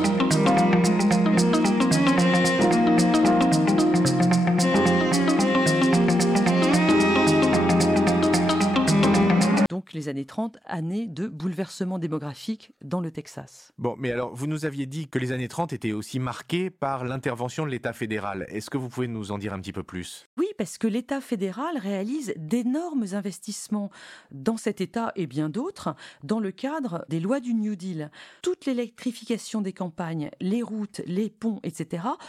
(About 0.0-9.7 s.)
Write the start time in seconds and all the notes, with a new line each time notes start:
Already playing: F3 C#4 A#4 D#5
0.04 G3, shaker
0.20 C4
0.31 D#3 G3, shaker
0.45 F3 A#3 C4 D#4 F4, shaker
0.53 F3 F4
0.58 shaker
0.73 F3
0.84 F3 G#3, shaker
0.99 G3, shaker
1.11 F3, shaker
1.26 D#4
1.33 C4
1.37 F3 A#3, shaker
1.53 D#4, shaker
1.64 G3, shaker
1.80 C4, shaker
1.91 D#3 C#4, shaker
2.07 C4, shaker
2.18 F3 C4, shaker
2.33 F3, shaker
2.44 F3, shaker
2.59 F3 G3 A#3 D#4 F4, shaker
2.71 F3 A#3, shaker
2.87 D#4
2.98 F3, shaker
3.14 D#4, shaker
3.23 F3 G3 A#3 D#4 F4, shaker
3.41 C4, shaker
3.52 D#3, shaker
3.67 G3, shaker
3.78 D#4, shaker
3.94 F3, shaker
4.05 C3, shaker
4.20 F3, shaker
4.31 F3, shaker
4.47 F3
4.54 G4
4.58 F3 C4, shaker
4.74 F2 G3 G#3 D#4 G4, shaker
4.85 F3, shaker
5.01 D#4
5.12 F3 C#4, shaker
5.28 D#4, shaker
5.39 G3 C4, shaker
5.55 C4
5.66 D#3, shaker
5.81 C4, shaker
5.93 F3 A#3, shaker
6.08 F3, shaker
6.19 F3 D#5, shaker
6.35 G3, shaker
6.46 F3 C4, shaker
6.62 D#4, shaker
6.73 F3 D#4, shaker
6.88 F2 G#3 D#4 G4, shaker
7.00 G3, shaker
7.16 C4
7.27 D#3, shaker
7.42 C4, shaker
7.51 F2 F3 G#3 D#4, shaker
7.55 G4
7.69 F3, shaker
7.80 F3, shaker
7.96 G3, shaker
8.07 F3, shaker
8.23 D#4, shaker
8.34 F3, shaker
8.49 D#4, shaker
8.60 G3, riser, shaker
8.76 C4
8.87 D#3 G3, shaker
9.03 F2 G#3 C4 D#4 G4, shaker
9.14 F3, shaker
9.30 F3 F5
9.41 F3 G#3, shaker
9.57 G3, shaker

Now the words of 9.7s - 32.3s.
Donc les années 30, années de bouleversement démographique dans le Texas. Bon, mais alors, vous nous aviez dit que les années 30 étaient aussi marquées par l'intervention de l'État fédéral. Est-ce que vous pouvez nous en dire un petit peu plus? Oui, parce que l'État fédéral réalise d'énormes investissements dans cet État et bien d'autres dans le cadre des lois du New Deal. Toute l'électrification des campagnes, les routes, les ponts, etc.,